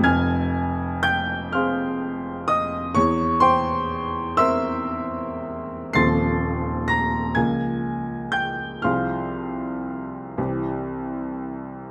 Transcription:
X:1
M:12/8
L:1/8
Q:3/8=41
K:Fm
V:1 name="Grand piano"
[af'a']2 [gg'] [fc'f']2 [ee'] [dd'] [cgc']2 [=ec'=e']3 | [c'=a'c'']2 [bb'] [_a_a']2 [gg'] [fc'f']3 z3 |]
V:2 name="Grand piano" clef=bass
[F,,,F,,]3 [CA]3 =E,,3 [CB]3 | [E,,,E,,F,C=A]3 [D,,F,B,B]3 [C,,F,C_A]3 [C,,=E,CG]3 |]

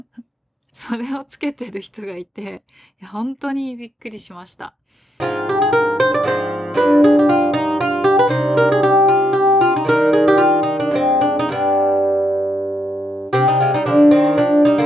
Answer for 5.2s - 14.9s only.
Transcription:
X:1
M:3/4
L:1/16
Q:1/4=114
K:Cm
V:1 name="Lute"
F2 G A B2 c d c4 | =B2 A G F2 E2 F2 G B | c2 B A G2 F2 G2 F E | B2 A G F2 E D C2 D E |
D8 z4 | [CG] [G,E] [A,F] [G,E] [F,D]2 [E,C]2 [F,D]2 [G,E] [D,B,] |]
V:2 name="Lute" clef=bass
[A,,F,C]8 [A,,F,C]4 | [G,,F,D]12 | [C,G,E]12 | [E,G,E]8 [F,,A,]4 |
[G,,G,=B,]12 | C,4 D,4 z4 |]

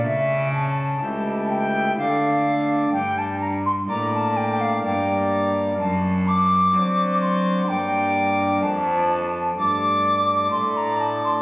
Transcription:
X:1
M:3/4
L:1/16
Q:1/4=63
K:Gdor
V:1 name="Flute"
e2 a4 g2 f4 | g a b c' b a g f g3 z | a2 d'4 c'2 g4 | a4 d'4 c' b a c' |]
V:2 name="Pipe organ"
^C,4 [^C,,A,EG]4 [D,A,Dd]4 | G,,4 [A,,B,Dd]4 [G,,B,Dd]4 | ^F,,4 [^F,CDd]4 [G,,B,Dd]4 | F,,4 [G,,A,Dd]4 [A,,A,Dd]4 |]
V:3 name="Cello" clef=bass
^C,4 ^C,,4 D,4 | G,,4 A,,4 G,,4 | ^F,,4 ^F,4 G,,4 | F,,4 G,,4 A,,4 |]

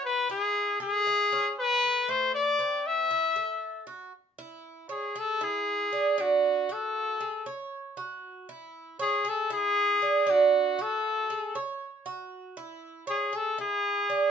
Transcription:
X:1
M:4/4
L:1/8
Q:1/4=117
K:E
V:1 name="Trumpet"
B G2 G3 B2 | =c =d2 e4 z | z3 G A G3 | F2 A3 z3 |
z3 G A G3 | F2 A3 z3 | z3 G A G3 |]
V:2 name="Cuban tres"
F E2 A E C2 A | A,2 =C2 E A2 F | z E2 c G E2 =d | =D2 F2 G c2 F- |
F E2 c G E2 =d | =D2 F2 G c2 F- | F E2 c G E2 =d |]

